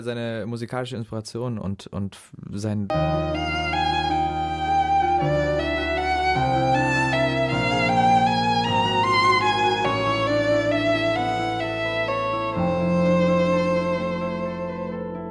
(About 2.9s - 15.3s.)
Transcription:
Already playing: D#4 G4 D#5
2.94 D#2
3.14 F4
3.34 D#4 F5
3.53 F4
3.71 G4 G#5
3.91 F4
4.10 D#4 G5
4.29 F4
4.47 G4
4.66 G#4
4.84 G4
5.02 F4
5.21 D2 D5
5.39 F#4
5.58 E4 E5
5.77 F#4
5.96 A4 F#5
6.16 F#4
6.35 C2 G5
6.55 E4
6.74 D4 A5
6.95 E4
7.13 A#4 E5
7.31 E4
7.51 A#1 F5
7.71 G#4
7.89 G4 G5
8.09 G#4
8.27 A#4 G#5
8.48 G#4
8.64 G#1 A#5
8.85 F#4
9.03 F4 C6
9.24 F#4
9.43 A#4 G#5
9.64 F#4
9.85 A1 C#5
10.06 E4
10.27 D4 D5
10.51 E4
10.71 A4 E5
10.94 E4
11.16 B3 F#5
11.39 E4
11.60 A4 E5
11.85 B4
12.09 A4 C#5
12.33 E4
12.56 F1 C5
12.80 E4
13.05 D4
13.28 E4
13.52 A4
13.75 E4
13.98 A3
14.21 E4
14.45 A4
14.69 B4
14.92 A4
15.15 E4

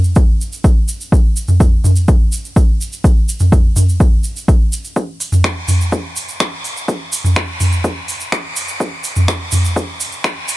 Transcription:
0.04 shaker
0.15 kick, shaker
0.41 shaker
0.52 shaker
0.64 kick, shaker
0.88 shaker
1.01 shaker
1.12 kick, shaker
1.36 shaker
1.48 mid tom, shaker
1.60 kick, shaker
1.84 mid tom, shaker
1.96 shaker
2.08 kick, shaker
2.32 shaker
2.45 shaker
2.56 kick, shaker
2.81 shaker
2.92 shaker
3.04 kick, shaker
3.29 shaker
3.39 mid tom, shaker
3.52 kick, shaker
3.76 mid tom, shaker
3.89 shaker
4.00 kick, shaker
4.23 shaker
4.36 shaker
4.48 kick, shaker
4.73 shaker
4.85 shaker
4.96 kick, shaker
5.20 open hi-hat, shaker
5.32 mid tom, shaker
5.44 finger snap, kick, shaker
5.68 mid tom, open hi-hat, shaker
5.81 shaker
5.92 kick, shaker
6.16 open hi-hat, shaker
6.28 shaker
6.40 finger snap, kick, shaker
6.64 open hi-hat, shaker
6.77 shaker
6.88 kick, shaker
7.12 open hi-hat, shaker
7.24 mid tom, shaker
7.35 finger snap, kick, shaker
7.60 mid tom, open hi-hat, shaker
7.72 shaker
7.84 kick, shaker
8.08 open hi-hat, shaker
8.20 shaker
8.32 finger snap, kick, shaker
8.56 open hi-hat, shaker
8.68 shaker
8.80 kick, shaker
9.04 open hi-hat, shaker
9.16 mid tom, shaker
9.28 finger snap, kick, shaker
9.52 mid tom, open hi-hat, shaker
9.65 shaker
9.76 kick, shaker
10.00 open hi-hat, shaker
10.12 shaker
10.24 finger snap, kick, shaker
10.48 open hi-hat, shaker

